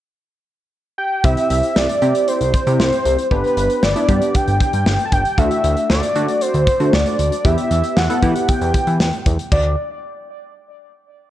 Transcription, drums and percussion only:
1.24 kick loud
1.24 closed hi-hat medium
1.37 closed hi-hat medium
1.50 closed hi-hat medium
1.63 closed hi-hat soft
1.76 snare loud
1.89 closed hi-hat medium
2.02 closed hi-hat medium
2.15 closed hi-hat medium
2.28 closed hi-hat medium
2.41 closed hi-hat soft
2.53 kick medium
2.53 closed hi-hat medium
2.66 closed hi-hat soft
2.79 snare loud
2.92 closed hi-hat soft
3.05 closed hi-hat medium
3.18 closed hi-hat soft
3.31 kick loud
3.31 closed hi-hat medium
3.44 closed hi-hat medium
3.57 closed hi-hat medium
3.70 closed hi-hat soft
3.83 snare loud
3.96 closed hi-hat medium
4.09 kick medium
4.09 closed hi-hat medium
4.22 closed hi-hat medium
4.34 kick medium
4.34 closed hi-hat medium
4.47 closed hi-hat soft
4.60 kick medium
4.60 closed hi-hat medium
4.73 closed hi-hat soft
4.86 snare loud
4.99 closed hi-hat soft
5.12 kick loud
5.12 closed hi-hat medium
5.25 closed hi-hat soft
5.38 kick loud
5.38 closed hi-hat medium
5.51 closed hi-hat medium
5.64 closed hi-hat medium
5.77 closed hi-hat soft
5.90 snare loud
6.03 closed hi-hat medium
6.16 closed hi-hat medium
6.29 closed hi-hat medium
6.41 closed hi-hat medium
6.54 closed hi-hat soft
6.67 kick medium
6.67 closed hi-hat medium
6.80 closed hi-hat soft
6.93 snare loud
7.06 closed hi-hat soft
7.19 closed hi-hat medium
7.32 closed hi-hat soft
7.45 kick loud
7.45 closed hi-hat medium
7.58 closed hi-hat medium
7.71 closed hi-hat medium
7.84 closed hi-hat soft
7.97 snare loud
8.10 closed hi-hat medium
8.22 kick medium
8.22 closed hi-hat medium
8.35 closed hi-hat medium
8.48 kick medium
8.48 closed hi-hat medium
8.61 closed hi-hat soft
8.74 kick medium
8.74 closed hi-hat medium
8.87 closed hi-hat soft
9.00 snare loud
9.13 closed hi-hat soft
9.26 kick loud
9.26 closed hi-hat medium
9.39 closed hi-hat soft
9.52 kick loud
9.52 crash medium

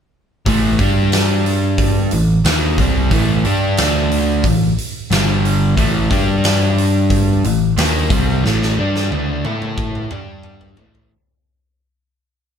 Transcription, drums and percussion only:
0.46 kick loud
0.46 open hi-hat medium
0.79 kick medium
0.79 open hi-hat medium
1.12 snare loud
1.12 open hi-hat medium
1.46 open hi-hat medium
1.78 kick loud
1.78 open hi-hat medium
2.11 open hi-hat medium
2.45 snare loud
2.45 open hi-hat medium
2.78 kick loud
2.78 open hi-hat medium
3.11 kick loud
3.11 open hi-hat medium
3.45 open hi-hat medium
3.77 snare loud
3.77 open hi-hat medium
4.11 open hi-hat medium
4.44 kick medium
4.44 open hi-hat medium
4.78 open hi-hat medium
5.11 snare loud
5.11 open hi-hat medium
5.45 open hi-hat medium
5.77 kick medium
5.77 open hi-hat medium
6.11 kick loud
6.11 open hi-hat medium
6.44 snare loud
6.44 open hi-hat medium
6.78 open hi-hat medium
7.10 kick medium
7.10 open hi-hat medium
7.44 open hi-hat medium
7.77 snare loud
7.77 open hi-hat medium
8.10 kick loud
8.10 open hi-hat medium
8.46 snare medium
8.62 snare medium
8.96 snare medium
9.12 high tom medium
9.45 high tom medium
9.62 mid tom medium
9.78 kick loud
9.95 mid tom medium
10.11 mid tom medium
10.43 mid tom medium
10.61 floor tom medium
10.77 floor tom loud
10.95 floor tom medium

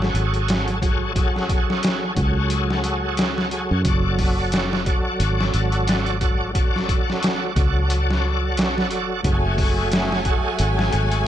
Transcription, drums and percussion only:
0.02 snare medium
0.15 closed hi-hat medium
0.34 closed hi-hat soft
0.48 snare loud
0.48 closed hi-hat medium
0.68 closed hi-hat soft
0.82 kick medium
0.82 closed hi-hat medium
1.16 kick loud
1.16 closed hi-hat medium
1.36 snare soft
1.49 kick medium
1.49 closed hi-hat medium
1.70 snare soft
1.83 snare loud
1.83 closed hi-hat medium
2.17 kick medium
2.17 closed hi-hat medium
2.50 closed hi-hat medium
2.70 snare soft
2.84 closed hi-hat medium
3.17 snare loud
3.17 closed hi-hat medium
3.38 snare soft
3.51 closed hi-hat medium
3.85 kick loud
3.85 closed hi-hat medium
4.19 kick loud
4.19 open hi-hat medium
4.52 snare loud
4.52 closed hi-hat medium
4.73 snare medium
4.86 kick medium
4.86 closed hi-hat medium
5.20 closed hi-hat medium
5.41 snare medium
5.54 closed hi-hat medium
5.72 closed hi-hat soft
5.88 snare loud
5.88 closed hi-hat medium
6.06 closed hi-hat soft
6.21 kick medium
6.21 closed hi-hat medium
6.55 kick loud
6.55 closed hi-hat medium
6.76 snare soft
6.89 kick loud
6.89 closed hi-hat medium
7.10 snare soft
7.23 snare loud
7.23 closed hi-hat medium
7.56 kick medium
7.56 closed hi-hat medium
7.90 closed hi-hat medium
8.11 snare soft
8.57 snare loud
8.57 closed hi-hat medium
8.78 snare medium
8.91 closed hi-hat medium
9.24 kick loud
9.24 closed hi-hat medium
9.58 kick medium
9.58 open hi-hat medium
9.92 snare loud
9.92 closed hi-hat medium
10.12 snare medium
10.25 kick medium
10.25 closed hi-hat medium
10.59 closed hi-hat medium
10.79 snare medium
10.93 closed hi-hat medium
11.12 closed hi-hat soft

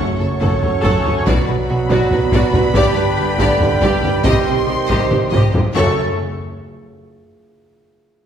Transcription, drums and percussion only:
0.41 taiko medium
0.62 taiko low medium
0.84 taiko loud
1.05 taiko low medium
1.27 taiko loud
1.90 taiko loud
2.11 taiko low medium
2.32 taiko loud
2.53 taiko low medium
2.74 taiko loud
3.38 taiko loud
3.61 taiko low medium
3.82 taiko loud
4.03 taiko low medium
4.24 taiko loud
4.89 taiko medium
5.11 taiko mid medium
5.33 taiko low-mid loud
5.55 taiko low loud
5.76 taiko low loud

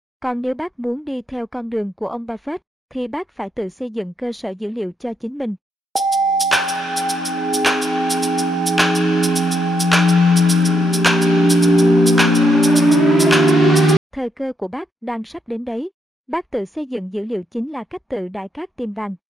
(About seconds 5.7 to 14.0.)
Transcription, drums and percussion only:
5.96 shaker soft
6.12 shaker soft
6.40 shaker medium
6.52 clap medium
6.52 shaker soft
6.68 shaker soft
6.97 shaker medium
7.10 shaker soft
7.25 shaker soft
7.54 shaker medium
7.65 clap medium
7.65 shaker soft
7.82 shaker soft
8.10 shaker medium
8.23 shaker soft
8.38 shaker soft
8.67 shaker medium
8.79 clap loud
8.79 shaker soft
8.95 shaker soft
9.23 shaker medium
9.36 shaker medium
9.52 shaker soft
9.80 shaker medium
9.92 clap loud
9.92 shaker soft
10.09 shaker soft
10.37 shaker medium
10.49 shaker medium
10.65 shaker soft
10.93 shaker medium
11.05 clap loud
11.05 shaker medium
11.22 shaker soft
11.50 shaker medium
11.63 shaker soft
11.79 shaker soft
12.07 shaker medium
12.19 clap medium
12.19 shaker medium
12.35 shaker soft
12.63 shaker medium
12.76 shaker medium
12.92 shaker soft
13.20 shaker medium
13.32 clap loud
13.32 shaker medium
13.48 shaker soft
13.76 shaker medium
13.89 shaker medium

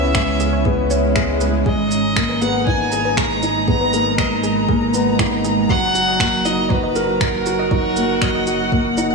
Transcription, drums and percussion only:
0.15 finger snap loud
0.15 kick loud
0.40 shaker medium
0.65 kick loud
0.90 shaker medium
1.16 finger snap medium
1.16 kick loud
1.41 shaker medium
1.66 kick loud
1.91 shaker medium
2.16 finger snap loud
2.16 kick loud
2.42 shaker medium
2.67 kick loud
2.92 shaker medium
3.17 finger snap loud
3.17 kick loud
3.43 shaker medium
3.68 kick loud
3.93 shaker medium
4.18 finger snap loud
4.18 kick loud
4.44 shaker medium
4.69 kick loud
4.94 shaker medium
5.19 finger snap loud
5.19 kick loud
5.44 shaker medium
5.69 kick loud
5.95 shaker medium
6.20 finger snap loud
6.20 kick loud
6.45 shaker medium
6.70 kick loud
6.96 shaker medium
7.21 finger snap loud
7.21 kick loud
7.46 shaker medium
7.71 kick loud
7.96 shaker medium
8.22 finger snap medium
8.22 kick loud
8.47 shaker medium
8.72 kick loud
8.97 shaker medium

